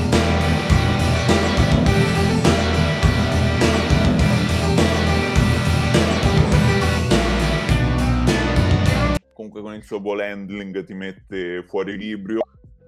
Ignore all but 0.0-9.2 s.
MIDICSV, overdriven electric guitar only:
0, 0, Header, 1, 3, 480
1, 0, Start_track
1, 0, Key_signature, 1, "minor"
1, 0, Tempo, 581959
1, 585, Time_signature, 4, 2, 24, 8
1, 7564, End_track
2, 0, Start_track
2, 0, Title_t, "Overdriven electric guitar"
2, 0, Program_c, 0, 29
2, 0, Note_on_c, 0, 40, 85
2, 102, Note_off_c, 0, 40, 0
2, 105, Note_on_c, 0, 40, 80
2, 110, Note_on_c, 0, 47, 99
2, 113, Note_on_c, 0, 52, 89
2, 116, Note_on_c, 0, 59, 100
2, 117, Note_on_c, 0, 55, 94
2, 121, Note_on_c, 0, 67, 101
2, 340, Note_off_c, 0, 52, 0
2, 343, Note_on_c, 0, 52, 81
2, 345, Note_off_c, 0, 55, 0
2, 348, Note_on_c, 0, 55, 71
2, 351, Note_off_c, 0, 59, 0
2, 354, Note_on_c, 0, 59, 70
2, 357, Note_off_c, 0, 67, 0
2, 361, Note_on_c, 0, 67, 80
2, 463, Note_off_c, 0, 67, 0
2, 466, Note_on_c, 0, 67, 73
2, 471, Note_off_c, 0, 59, 0
2, 474, Note_on_c, 0, 59, 63
2, 477, Note_off_c, 0, 55, 0
2, 480, Note_off_c, 0, 52, 0
2, 480, Note_on_c, 0, 55, 59
2, 483, Note_on_c, 0, 52, 59
2, 581, Note_off_c, 0, 47, 0
2, 584, Note_off_c, 0, 40, 0
2, 587, Note_on_c, 0, 40, 86
2, 591, Note_off_c, 0, 52, 0
2, 591, Note_on_c, 0, 47, 96
2, 592, Note_off_c, 0, 55, 0
2, 594, Note_on_c, 0, 52, 78
2, 595, Note_on_c, 0, 55, 93
2, 597, Note_off_c, 0, 59, 0
2, 599, Note_off_c, 0, 67, 0
2, 601, Note_on_c, 0, 59, 83
2, 603, Note_on_c, 0, 67, 95
2, 936, Note_off_c, 0, 67, 0
2, 939, Note_on_c, 0, 67, 69
2, 944, Note_off_c, 0, 59, 0
2, 946, Note_off_c, 0, 55, 0
2, 948, Note_on_c, 0, 59, 72
2, 949, Note_on_c, 0, 55, 57
2, 956, Note_off_c, 0, 52, 0
2, 960, Note_on_c, 0, 52, 65
2, 1047, Note_off_c, 0, 47, 0
2, 1048, Note_off_c, 0, 40, 0
2, 1052, Note_on_c, 0, 40, 88
2, 1057, Note_off_c, 0, 52, 0
2, 1057, Note_on_c, 0, 47, 98
2, 1059, Note_off_c, 0, 55, 0
2, 1060, Note_on_c, 0, 52, 90
2, 1061, Note_off_c, 0, 59, 0
2, 1062, Note_on_c, 0, 55, 92
2, 1064, Note_on_c, 0, 59, 91
2, 1066, Note_off_c, 0, 67, 0
2, 1069, Note_on_c, 0, 67, 100
2, 1291, Note_off_c, 0, 52, 0
2, 1295, Note_on_c, 0, 52, 72
2, 1300, Note_off_c, 0, 55, 0
2, 1303, Note_on_c, 0, 55, 83
2, 1304, Note_off_c, 0, 59, 0
2, 1307, Note_on_c, 0, 59, 76
2, 1312, Note_off_c, 0, 67, 0
2, 1315, Note_on_c, 0, 67, 73
2, 1418, Note_off_c, 0, 59, 0
2, 1419, Note_off_c, 0, 55, 0
2, 1419, Note_off_c, 0, 67, 0
2, 1428, Note_off_c, 0, 52, 0
2, 1533, Note_on_c, 0, 52, 75
2, 1541, Note_off_c, 0, 47, 0
2, 1542, Note_on_c, 0, 55, 69
2, 1545, Note_on_c, 0, 59, 78
2, 1553, Note_on_c, 0, 67, 78
2, 1652, Note_off_c, 0, 67, 0
2, 1655, Note_on_c, 0, 67, 76
2, 1658, Note_off_c, 0, 59, 0
2, 1661, Note_on_c, 0, 59, 74
2, 1666, Note_off_c, 0, 55, 0
2, 1669, Note_on_c, 0, 55, 64
2, 1670, Note_off_c, 0, 52, 0
2, 1673, Note_on_c, 0, 52, 65
2, 1897, Note_off_c, 0, 67, 0
2, 1898, Note_off_c, 0, 59, 0
2, 1903, Note_off_c, 0, 55, 0
2, 1904, Note_off_c, 0, 52, 0
2, 2011, Note_off_c, 0, 40, 0
2, 2014, Note_on_c, 0, 40, 105
2, 2023, Note_on_c, 0, 47, 85
2, 2023, Note_on_c, 0, 52, 98
2, 2027, Note_on_c, 0, 55, 114
2, 2029, Note_on_c, 0, 59, 98
2, 2034, Note_on_c, 0, 67, 97
2, 2249, Note_off_c, 0, 52, 0
2, 2252, Note_off_c, 0, 55, 0
2, 2252, Note_on_c, 0, 52, 69
2, 2255, Note_on_c, 0, 55, 85
2, 2257, Note_off_c, 0, 59, 0
2, 2260, Note_on_c, 0, 59, 88
2, 2266, Note_off_c, 0, 67, 0
2, 2269, Note_on_c, 0, 67, 82
2, 2367, Note_off_c, 0, 67, 0
2, 2370, Note_on_c, 0, 67, 72
2, 2373, Note_off_c, 0, 59, 0
2, 2376, Note_on_c, 0, 59, 59
2, 2381, Note_off_c, 0, 55, 0
2, 2383, Note_off_c, 0, 52, 0
2, 2384, Note_on_c, 0, 55, 60
2, 2386, Note_on_c, 0, 52, 63
2, 2489, Note_off_c, 0, 47, 0
2, 2492, Note_off_c, 0, 40, 0
2, 2495, Note_on_c, 0, 40, 82
2, 2498, Note_on_c, 0, 47, 93
2, 2501, Note_off_c, 0, 52, 0
2, 2503, Note_off_c, 0, 55, 0
2, 2504, Note_on_c, 0, 52, 87
2, 2506, Note_off_c, 0, 59, 0
2, 2507, Note_on_c, 0, 55, 99
2, 2509, Note_off_c, 0, 67, 0
2, 2510, Note_on_c, 0, 59, 101
2, 2512, Note_on_c, 0, 67, 95
2, 2848, Note_off_c, 0, 67, 0
2, 2851, Note_on_c, 0, 67, 70
2, 2859, Note_off_c, 0, 59, 0
2, 2860, Note_off_c, 0, 55, 0
2, 2862, Note_on_c, 0, 59, 63
2, 2863, Note_on_c, 0, 55, 66
2, 2865, Note_off_c, 0, 52, 0
2, 2868, Note_on_c, 0, 52, 62
2, 2969, Note_off_c, 0, 47, 0
2, 2972, Note_off_c, 0, 40, 0
2, 2975, Note_on_c, 0, 40, 96
2, 2979, Note_off_c, 0, 52, 0
2, 2979, Note_on_c, 0, 47, 84
2, 2982, Note_off_c, 0, 55, 0
2, 2982, Note_on_c, 0, 52, 108
2, 2986, Note_off_c, 0, 59, 0
2, 2986, Note_on_c, 0, 55, 106
2, 2987, Note_off_c, 0, 67, 0
2, 2989, Note_on_c, 0, 59, 92
2, 2990, Note_on_c, 0, 67, 99
2, 3211, Note_off_c, 0, 52, 0
2, 3215, Note_on_c, 0, 52, 85
2, 3218, Note_off_c, 0, 55, 0
2, 3221, Note_off_c, 0, 59, 0
2, 3222, Note_on_c, 0, 55, 78
2, 3224, Note_off_c, 0, 67, 0
2, 3224, Note_on_c, 0, 59, 84
2, 3227, Note_on_c, 0, 67, 81
2, 3320, Note_off_c, 0, 67, 0
2, 3323, Note_off_c, 0, 55, 0
2, 3326, Note_off_c, 0, 52, 0
2, 3328, Note_off_c, 0, 59, 0
2, 3449, Note_on_c, 0, 52, 82
2, 3455, Note_on_c, 0, 55, 76
2, 3460, Note_on_c, 0, 59, 82
2, 3462, Note_off_c, 0, 47, 0
2, 3465, Note_on_c, 0, 67, 88
2, 3558, Note_off_c, 0, 67, 0
2, 3568, Note_on_c, 0, 67, 82
2, 3571, Note_off_c, 0, 59, 0
2, 3572, Note_off_c, 0, 55, 0
2, 3574, Note_on_c, 0, 59, 74
2, 3577, Note_off_c, 0, 52, 0
2, 3581, Note_on_c, 0, 55, 66
2, 3587, Note_on_c, 0, 52, 62
2, 3806, Note_off_c, 0, 67, 0
2, 3811, Note_off_c, 0, 55, 0
2, 3813, Note_off_c, 0, 52, 0
2, 3815, Note_off_c, 0, 59, 0
2, 3935, Note_off_c, 0, 40, 0
2, 3938, Note_on_c, 0, 40, 95
2, 3939, Note_on_c, 0, 47, 97
2, 3946, Note_on_c, 0, 52, 100
2, 3947, Note_on_c, 0, 59, 120
2, 3948, Note_on_c, 0, 55, 102
2, 3953, Note_on_c, 0, 67, 114
2, 4166, Note_off_c, 0, 52, 0
2, 4169, Note_off_c, 0, 55, 0
2, 4176, Note_on_c, 0, 52, 78
2, 4179, Note_on_c, 0, 55, 75
2, 4180, Note_off_c, 0, 59, 0
2, 4181, Note_off_c, 0, 67, 0
2, 4184, Note_on_c, 0, 59, 77
2, 4191, Note_on_c, 0, 67, 79
2, 4289, Note_off_c, 0, 67, 0
2, 4294, Note_off_c, 0, 59, 0
2, 4298, Note_off_c, 0, 55, 0
2, 4299, Note_on_c, 0, 67, 81
2, 4304, Note_on_c, 0, 59, 70
2, 4305, Note_off_c, 0, 52, 0
2, 4308, Note_on_c, 0, 55, 62
2, 4315, Note_on_c, 0, 52, 56
2, 4402, Note_off_c, 0, 40, 0
2, 4405, Note_off_c, 0, 47, 0
2, 4407, Note_off_c, 0, 52, 0
2, 4410, Note_off_c, 0, 55, 0
2, 4411, Note_on_c, 0, 40, 82
2, 4414, Note_off_c, 0, 67, 0
2, 4415, Note_on_c, 0, 47, 79
2, 4416, Note_off_c, 0, 59, 0
2, 4417, Note_on_c, 0, 52, 91
2, 4420, Note_on_c, 0, 55, 96
2, 4424, Note_on_c, 0, 67, 102
2, 4426, Note_on_c, 0, 59, 87
2, 4767, Note_off_c, 0, 67, 0
2, 4774, Note_off_c, 0, 55, 0
2, 4774, Note_off_c, 0, 59, 0
2, 4777, Note_on_c, 0, 67, 78
2, 4782, Note_off_c, 0, 52, 0
2, 4784, Note_on_c, 0, 55, 65
2, 4784, Note_on_c, 0, 59, 64
2, 4792, Note_on_c, 0, 52, 59
2, 4881, Note_off_c, 0, 40, 0
2, 4886, Note_off_c, 0, 47, 0
2, 4886, Note_off_c, 0, 52, 0
2, 4891, Note_on_c, 0, 40, 90
2, 4893, Note_off_c, 0, 55, 0
2, 4893, Note_off_c, 0, 59, 0
2, 4896, Note_on_c, 0, 47, 103
2, 4896, Note_on_c, 0, 52, 103
2, 4899, Note_off_c, 0, 67, 0
2, 4903, Note_on_c, 0, 55, 103
2, 4903, Note_on_c, 0, 59, 113
2, 4909, Note_on_c, 0, 67, 99
2, 5128, Note_off_c, 0, 52, 0
2, 5135, Note_off_c, 0, 55, 0
2, 5138, Note_on_c, 0, 52, 80
2, 5141, Note_off_c, 0, 59, 0
2, 5145, Note_on_c, 0, 55, 90
2, 5146, Note_off_c, 0, 67, 0
2, 5151, Note_on_c, 0, 59, 90
2, 5156, Note_on_c, 0, 67, 80
2, 5252, Note_off_c, 0, 67, 0
2, 5256, Note_off_c, 0, 59, 0
2, 5258, Note_off_c, 0, 55, 0
2, 5260, Note_off_c, 0, 52, 0
2, 5378, Note_off_c, 0, 40, 0
2, 5381, Note_off_c, 0, 47, 0
2, 5385, Note_on_c, 0, 52, 74
2, 5389, Note_on_c, 0, 55, 79
2, 5393, Note_on_c, 0, 59, 85
2, 5399, Note_on_c, 0, 67, 79
2, 5500, Note_off_c, 0, 67, 0
2, 5504, Note_off_c, 0, 59, 0
2, 5510, Note_off_c, 0, 55, 0
2, 5510, Note_on_c, 0, 67, 76
2, 5514, Note_on_c, 0, 59, 71
2, 5518, Note_off_c, 0, 52, 0
2, 5520, Note_on_c, 0, 55, 65
2, 5528, Note_on_c, 0, 52, 60
2, 5735, Note_off_c, 0, 59, 0
2, 5737, Note_off_c, 0, 55, 0
2, 5739, Note_off_c, 0, 67, 0
2, 5743, Note_off_c, 0, 52, 0
2, 5860, Note_on_c, 0, 40, 95
2, 5865, Note_on_c, 0, 47, 98
2, 5865, Note_on_c, 0, 52, 103
2, 5868, Note_on_c, 0, 55, 91
2, 5872, Note_on_c, 0, 67, 108
2, 5873, Note_on_c, 0, 59, 95
2, 6092, Note_off_c, 0, 52, 0
2, 6096, Note_off_c, 0, 55, 0
2, 6102, Note_off_c, 0, 59, 0
2, 6102, Note_on_c, 0, 52, 73
2, 6106, Note_on_c, 0, 55, 75
2, 6109, Note_off_c, 0, 67, 0
2, 6112, Note_on_c, 0, 59, 81
2, 6119, Note_on_c, 0, 67, 77
2, 6209, Note_off_c, 0, 67, 0
2, 6213, Note_off_c, 0, 59, 0
2, 6216, Note_off_c, 0, 55, 0
2, 6219, Note_on_c, 0, 67, 70
2, 6223, Note_on_c, 0, 59, 64
2, 6225, Note_off_c, 0, 52, 0
2, 6226, Note_on_c, 0, 55, 64
2, 6235, Note_on_c, 0, 52, 62
2, 6328, Note_off_c, 0, 67, 0
2, 6329, Note_off_c, 0, 40, 0
2, 6330, Note_off_c, 0, 59, 0
2, 6331, Note_off_c, 0, 47, 0
2, 6331, Note_off_c, 0, 55, 0
2, 6336, Note_off_c, 0, 52, 0
2, 6345, Note_on_c, 0, 47, 59
2, 6820, Note_on_c, 0, 62, 59
2, 7064, Note_on_c, 0, 66, 73
2, 7297, Note_off_c, 0, 62, 0
2, 7307, Note_on_c, 0, 62, 65
2, 7539, Note_off_c, 0, 66, 0
2, 7547, Note_off_c, 0, 47, 0
2, 7564, Note_off_c, 0, 62, 0
2, 7564, End_track
3, 0, Start_track
3, 0, Title_t, "Muted overdriven electric guitar strokes"
3, 1422, Note_on_c, 9, 29, 54
3, 1504, Note_off_c, 9, 29, 0
3, 1900, Note_on_c, 9, 29, 58
3, 1982, Note_off_c, 9, 29, 0
3, 3330, Note_on_c, 9, 29, 61
3, 3412, Note_off_c, 9, 29, 0
3, 3816, Note_on_c, 9, 29, 51
3, 3899, Note_off_c, 9, 29, 0
3, 5261, Note_on_c, 9, 29, 62
3, 5344, Note_off_c, 9, 29, 0
3, 5745, Note_on_c, 9, 29, 54
3, 5827, Note_off_c, 9, 29, 0
3, 7564, End_track
0, 0, End_of_file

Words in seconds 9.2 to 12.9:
comunque con il suo ball handling ti mette fuori equilibrio.